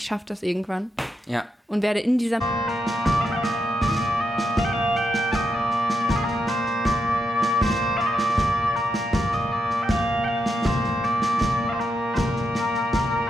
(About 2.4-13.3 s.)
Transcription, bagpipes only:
Already playing: A#2 A#3 C5
2.68 A#4
3.06 D5
3.21 F5
3.25 D5
3.32 G5
3.36 F5
3.43 D#5
3.82 D5
3.88 D#5
3.96 D5
4.20 D#5
4.59 F5
4.65 G5
4.73 F5
4.96 G5
5.31 D#5 A5
5.54 D5
6.10 A#4
6.16 G#4
6.24 A#4
6.48 C5
6.86 D5
7.62 C5
7.97 D5 F5
8.06 D#5
8.13 D5
8.76 A#4
9.14 D5
9.33 D#5
9.52 D5
9.83 G5
9.91 F5
10.24 F5 G5
10.66 C5
11.04 D5
11.69 C5 F5
11.79 A#4
12.14 A#4 C5

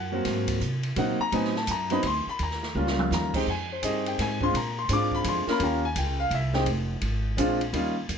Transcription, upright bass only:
Already playing: F#2
0.25 G#2
0.61 C3
0.96 A#2
1.19 muted upright bass stroke
1.32 A2
1.68 F#2
2.03 D2
2.27 muted upright bass stroke
2.39 D#2
2.75 C#2
3.11 D#2
3.47 F2
3.83 G2
4.19 G#2
4.54 A#2
4.89 G#2
5.24 F2
5.47 muted upright bass stroke
5.60 D#2
5.96 C#2
6.31 C2
6.66 F1
7.02 G#1
7.37 A#1
7.73 D#2
8.09 F2

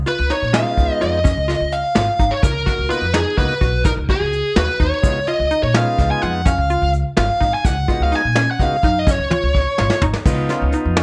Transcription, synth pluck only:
0.06 F4
0.30 D#4
0.53 C#4
1.01 F4
1.24 C#4
1.48 F4
1.95 F4
2.20 D#4
2.66 F#4
2.89 F4
3.14 D#4
3.61 F#4
3.85 D#4
4.09 F#4
4.56 F#4
4.80 D#4
5.28 F4
5.51 D#4
5.75 C#4
6.22 F4
6.45 C#4
6.70 F4
7.17 F4
7.40 D#4
7.88 F4
8.12 D#4
8.36 C#4
8.84 D#4
9.07 C#4
9.30 F4
9.79 F4
10.03 D#4
10.50 F4
10.74 D#4
10.97 C#4

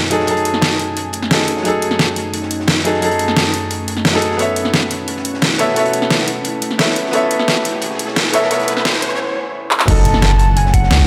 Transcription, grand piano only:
Already playing: F#3 D#4 G#4 A4
0.10 F#3 D#4 G#4 A4
0.26 F#3 D#4 G#4
0.31 A4
1.30 F#3 D#4 G#4 A4
1.63 F#3 D#4 G#4
1.68 A4
2.84 F#3 D#4 G#4 A4
3.00 F#3 D#4 G#4
3.05 A4
4.12 F#3 D#4 G#4 A4
4.37 B3 A4 C#5
4.42 E5
5.58 B3 A4 C#5 E5
5.74 B3 A4 C#5
5.79 E5
6.78 B3 A4 C#5 E5
7.11 B3 A4 C#5
7.16 E5
8.32 B3 A4 C#5 E5
8.48 B3 A4 C#5
8.53 E5
9.86 F#3 D#4 F#4
9.91 A4

